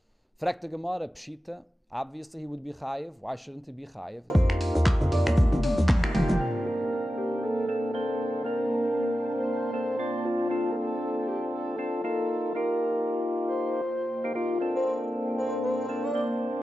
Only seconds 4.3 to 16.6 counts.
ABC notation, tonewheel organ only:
X:1
M:4/4
L:1/16
Q:"Swing 16ths" 1/4=117
K:Bb
V:1 name="Tonewheel organ"
[B,EFG]8- [B,EFG]2 z3 [B,EFG] [B,EFG]2 | [B,CDB]8- [B,CDB]2 [B,CDA]2 [B,CDc]4 | [B,CDB]8- [B,CDB]2 [B,CDA]2 [CDFd]4 | [CDFA]8- [CDFA]2 [CDFA]2 [B,EFA]4 |
[B,EFG]8- [B,EFG]2 z3 [B,EFG] [B,EFG]2 | [B,CDA]8- [B,CDA]2 [B,CDA]2 [B,CDc]4 |]